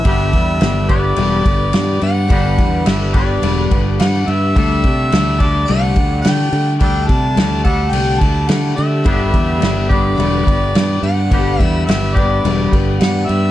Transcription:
Already playing: E5
0.03 G1 G2 D3 G3 B3 D4 G4 D5, kick, crash
0.33 E2 G3 B3 D4 G4, kick, crash
0.60 G1 G3 B3 D4 G4, snare, crash
0.86 B3 D4 G4, kick, crash
0.90 G2 D3 G3 D5
1.16 E1 G2 D3 G3 B3 D4 G4, crash
1.44 G1 G3 B3 D4 G4, kick, crash
1.71 G2 G3 B3 D4 G4, snare, crash
2.00 G2 B3 D4 G4 F#5, crash
2.04 G3
2.27 G1 G2 D3 G3 B3 D4 G4, kick, crash
2.32 F#5
2.57 E2 G3 B3 D4 G4, kick, crash
2.85 G1 G3 B3 D4 E5, snare, crash
2.90 G4
3.13 D3 G3 B3 D4 G4 D5, kick, crash
3.17 G2
3.42 E1 G2 D3 G3 B3 D4 G4, crash
3.71 G1 G3 B3 D4 G4, kick, crash
3.99 G2 G3 B3 D4 G4 F#5, snare, crash
4.28 G2 G3 B3 D4 G4 E5, crash
4.55 D2 D3 G3 A3 D4 G4 A4, kick, crash
4.84 C3 A3 D4 G4, kick, crash
5.10 D2 G3 A3 D4 G4, snare, crash
5.38 D3 G3 D4 G4 A4 D5, kick, crash
5.43 A3
5.66 C2 D3 G3 A3 D4 G4 F#5, crash
5.95 D2 A3 D4 G4, kick, crash
6.22 D3 G3 A3 G5, snare, crash
6.26 D4 G4
6.52 D3 A3 D4 G4, crash
6.80 D2 D3 G3 A3 D4 G4 A4 G5, kick, crash
7.07 C3 A3 D4 G4 A5, kick, crash
7.35 D2 G3 A3 D4 G4, snare, crash
7.63 A3 D4 G4 A4 F#5, kick, crash
7.68 D3 G3
7.91 C2 D3 G3 A3 D4 G4 G5, crash
8.20 D2 D4 G4 A5, kick, crash
8.24 A3
8.48 D3 G3 A3 D4 G4 F#5, snare, crash
8.76 D3 A3 D4 G4 E5, crash
9.04 G1 G2 D3 G3 B3 D4 G4 D5, kick, crash
9.30 E2 G3 B3 D4 G4, kick, crash
9.58 G1 G3 B3 D4 G4
9.62 snare, crash
9.88 G3 B3 D4 G4 D5, kick, crash
9.93 G2 D3
10.16 E1 G2 D3 G3 B3 D4 G4
10.20 crash
10.45 G1 G3 B3 D4 G4, kick, crash
10.75 G2 G3 B3 D4 G4, snare, crash
11.02 G2 G3 B3 D4 G4 F#5, crash
11.31 G1 G2 D3 G3 B3 D4 G4, kick, crash
11.59 E2 G3 B3 D4 G4 E5, kick, crash
11.86 G1 G3 B3 E5, snare, crash
11.90 D4 G4
12.15 G2 D3 D4 G4 D5, kick, crash
12.20 G3 B3
12.44 E1 G2 D3 G3 B3 D4 G4, crash
12.72 G1 B3 D4 G4, kick, crash
12.76 G3
12.99 G2 G3 B3 F#5, snare, crash
13.04 D4 G4
13.27 G2 G4 E5, crash
13.31 G3 B3 D4

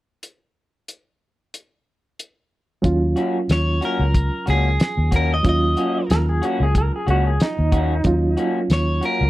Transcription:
0.23 closed hi-hat
0.88 closed hi-hat
1.54 closed hi-hat
2.19 closed hi-hat
2.82 D#2 F#3 C#4 F4, kick, closed hi-hat
3.16 A#3 C#4 F#4, closed hi-hat
3.49 D#2 C#5, snare, closed hi-hat
3.81 A#3 C#4 F#4 A#4, closed hi-hat
3.99 C#2
4.14 kick, closed hi-hat
4.46 C#2 A#3 C#4 F#4, closed hi-hat
4.50 G#4
4.80 snare, closed hi-hat
4.98 D#2
5.11 A#3 C#4 F#4, kick, closed hi-hat
5.16 A#4
5.34 D#5
5.43 D#2 F#3 C#4 F4, kick, closed hi-hat
5.49 D#5
5.77 A#3 C#4 F#4, closed hi-hat
6.10 D#2 A#4, snare, closed hi-hat
6.29 G#4
6.42 A#3 C#4 F#4, closed hi-hat
6.60 C#2 G#4
6.75 A#4, kick, closed hi-hat
6.96 G#4
7.07 C#2 A#3 C#4 F#4, closed hi-hat
7.27 G#4
7.40 D#4, snare, closed hi-hat
7.59 D#2
7.72 A#3 C#4 F#4, kick, closed hi-hat
8.04 D#2 F#3 C#4 F4, kick, closed hi-hat
8.37 A#3 C#4 F#4, closed hi-hat
8.70 D#2 C#5, snare, closed hi-hat
9.01 A#3 C#4 F#4, closed hi-hat
9.05 A#4
9.21 C#2

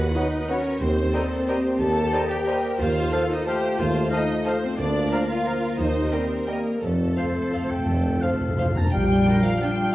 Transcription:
Already playing: F#4 B4 F#5
0.14 F#3 B3 D#4 F#4 B4 D#5 F#5 B5
0.48 F#3 B3 C#4 F#4 A#4 B4 C#5 F#5 B5
0.81 D#2 A#3 C4 G4 C5
1.14 G3 A4 A#4 C5 D#5 G5 A#5
1.48 G3 G4 A#4 C5 D#5 G5 A#5
1.79 D#2 A4 A5
2.12 G3 A#4 C5 D#5 G5 A#5
2.30 G4 G5
2.47 G3 A#4 C5 D#5 G5 A#5
2.78 D#2 F4 C5 F5
3.12 F3 A4 C5 F5 A5
3.30 D#4 D#5
3.46 F3 A3 G4 A4 C5 F5 G5 A5
3.79 D#2 F4 C5 F5
4.10 F3 D#4 A4 C5 D#5 F5 A5
4.44 F3 A4 C5 F5 A5
4.63 C4 C5
4.79 D2 A#3 D4 F4 D5
5.12 F3 A#4 F5 A#5
5.29 F4 F5
5.45 F3 A#4 F5 A#5
5.78 D#2 D#4 G4 C5 D#5
6.11 G3 C4 A#4 C5 D#5 G5 A#5
6.47 G3 A#3 A#4 D#5 G5 A#5
6.82 F1 F2 A3 C4 F4 A4
6.90 F2
6.99 F2
7.07 F2
7.14 F2 F3 C5 F5
7.23 F2
7.31 F2
7.40 F2
7.48 F2 C5
7.53 F2 F3 C5 F5
7.64 F2
7.71 F2 G5
7.79 F2
7.86 F1 F2
7.92 F2
7.99 F2
8.08 F2
8.17 F2
8.22 F2 F3 C5 F5
8.32 F2
8.40 F2
8.49 F2
8.57 F2 F3 C5 F5
8.65 F2
8.73 F2 A#5
8.77 F2 A#3 A5 A#5
8.92 A#1 G3 D4 F4 F5 G5
9.26 D4 F4 A#4
9.43 F3 F5
9.60 G3 D4 F4 G5

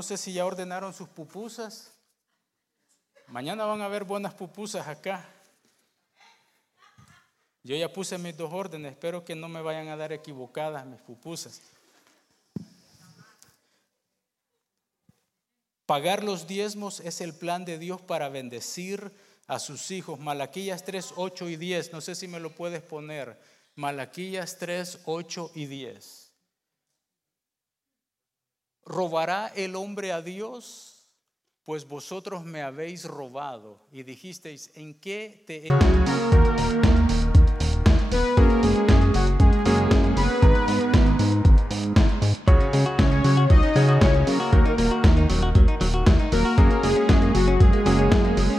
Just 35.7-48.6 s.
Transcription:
Already playing: C#3 F#3 C#4 F#4 G#4 C#5
35.81 C#2, kick, snare, closed hi-hat
35.94 closed hi-hat
36.06 C#3 A#3 A#4, open hi-hat
36.32 D#2 D#3 A#3 D#4 F#4 A#4, kick, closed hi-hat
36.45 closed hi-hat
36.58 D#1, open hi-hat
36.71 closed hi-hat
36.83 D#2, kick, snare, closed hi-hat
36.96 closed hi-hat
37.09 D#1, open hi-hat
37.22 closed hi-hat
37.35 D#2, kick, closed hi-hat
37.47 closed hi-hat
37.60 D#1, open hi-hat
37.73 closed hi-hat
37.86 D#2, kick, snare, closed hi-hat
37.99 closed hi-hat
38.12 D#1 B3 B4, open hi-hat
38.37 F#2 A#3 C#4 F#4 G#4 A#4, kick, closed hi-hat
38.50 closed hi-hat
38.63 F#1 G#3 G#4, open hi-hat
38.76 closed hi-hat
38.88 F#2, kick, snare, closed hi-hat
39.01 closed hi-hat
39.14 F#1 F#3 F#4, open hi-hat
39.27 closed hi-hat
39.40 F#2 G#3 G#4, kick, closed hi-hat
39.53 closed hi-hat
39.65 F#1 A#3 C#4 F#4 G#4, open hi-hat
39.78 closed hi-hat
39.91 F#2, kick, snare, closed hi-hat
40.04 closed hi-hat
40.17 F#1 B3 B4, open hi-hat
40.42 G#1 G#2 B3 D#4 G#4 A#5, kick, closed hi-hat
40.55 closed hi-hat
40.68 G#2, open hi-hat
40.81 closed hi-hat
40.94 G#1, kick, snare, closed hi-hat
41.06 closed hi-hat
41.19 G#2, open hi-hat
41.32 closed hi-hat
41.45 G#1, kick, closed hi-hat
41.58 closed hi-hat
41.70 G#2, open hi-hat
41.83 closed hi-hat
41.96 G#1, kick, snare, closed hi-hat
42.09 closed hi-hat
42.22 G#2, open hi-hat
42.35 closed hi-hat
42.47 C#2 C#3 F#3 C#4 F#4 G#4 C#5, kick, closed hi-hat
42.60 C#4, closed hi-hat
42.73 C#3 G#3, open hi-hat
42.86 F#4, closed hi-hat
42.99 C#2 F#3 C#4 C#5, kick, snare, closed hi-hat
43.11 C#4, closed hi-hat
43.24 C#3 F#3, open hi-hat
43.37 F#4, closed hi-hat
43.50 C#2 F#3 D#4 D#5, kick, closed hi-hat
43.63 C#4, closed hi-hat
43.76 C#3 F#3 C#4 F#4 G#4 C#5, open hi-hat
43.89 F#4, closed hi-hat
44.01 C#2 F#3 C#4 C#5, kick, snare, closed hi-hat
44.14 C#4, closed hi-hat
44.27 C#3 F#3 A#3 A#4, open hi-hat
44.40 F#4
44.53 D#2 D#3 F#3 A#3 D#4 F#4 A#4, kick, closed hi-hat
44.66 D#4, closed hi-hat
44.78 D#1 A#3, open hi-hat
44.91 F#4, closed hi-hat
45.04 D#2 F#3, kick, snare, closed hi-hat
45.17 D#4, closed hi-hat
45.30 D#1 F#3, open hi-hat
45.42 F#4, closed hi-hat
45.55 D#2 F#3, kick, closed hi-hat
45.68 D#4, closed hi-hat
45.81 D#1 F#3, open hi-hat
45.94 F#4, closed hi-hat
46.06 D#2 F#3, kick, snare, closed hi-hat
46.19 D#4, closed hi-hat
46.32 D#1 F#3 A#3 A#4, open hi-hat
46.45 F#4
46.58 F#2 F#3 A#3 C#4 F#4 G#4, kick, closed hi-hat
46.71 A#3, closed hi-hat
46.83 F#1 G#3 G#4, open hi-hat
46.96 C#4, closed hi-hat
47.09 F#2 F#3, kick, snare, closed hi-hat
47.22 A#3, closed hi-hat
47.35 F#1 F#3 F#4, open hi-hat
47.47 C#4, closed hi-hat
47.60 F#2 F#3 G#3 G#4, kick, closed hi-hat
47.73 A#3, closed hi-hat
47.86 F#1 F#3 A#3 C#4 F#4 G#4, open hi-hat
47.99 C#4, closed hi-hat
48.12 F#2 F#3, kick, snare, closed hi-hat
48.24 A#3, closed hi-hat
48.37 F#1 F#3, open hi-hat
48.50 C#4

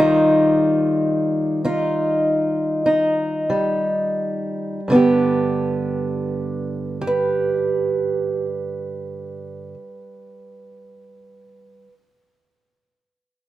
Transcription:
Already playing: D#3 G3 D#4 F4
1.65 D#4 F4
2.86 D#4
3.50 G3
4.88 G2 D3 B3
4.94 D4 G4
7.01 G4
7.07 B4

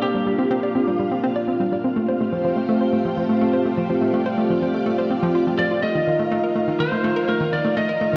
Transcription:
Already playing: A#3 D4 F5
0.02 C4 F4 G4
0.15 G3
0.27 G3
0.39 C4
0.51 C4
0.63 D5
0.75 C4
0.87 G3
0.99 G3
1.11 C4
1.24 C4
1.36 D5
1.48 C4
1.60 G3
1.72 G3
1.84 C4
1.96 A3 C4 F4 G4 C5
2.08 C5
2.21 A3
2.32 F3
2.45 F3
2.57 A3
2.69 A3
2.81 C5
2.93 A3
3.05 F3
3.17 F3
3.29 A3
3.41 A3
3.53 C5
3.66 A3
3.78 F3
3.90 F3 D5
4.02 A3
4.14 A3
4.26 C5
4.38 A3
4.50 F3
4.62 F3
4.74 A3
4.86 A3
4.98 C5
5.11 C4
5.23 F3
5.35 F4
5.47 F3
5.59 F3 D5
5.71 F4
5.82 A3 D#4 A#4 D#5
5.95 D#3
6.07 D#3
6.19 A3
6.31 A3
6.44 A#4
6.55 A3
6.68 D#3
6.80 D#3 C5
6.92 A3
7.04 A3
7.16 A#4
7.28 A3 A#4
7.40 D#3
7.53 D#3 D5
7.65 A3
7.77 A3 D#5
7.89 A#4
8.01 A3
8.13 D#3

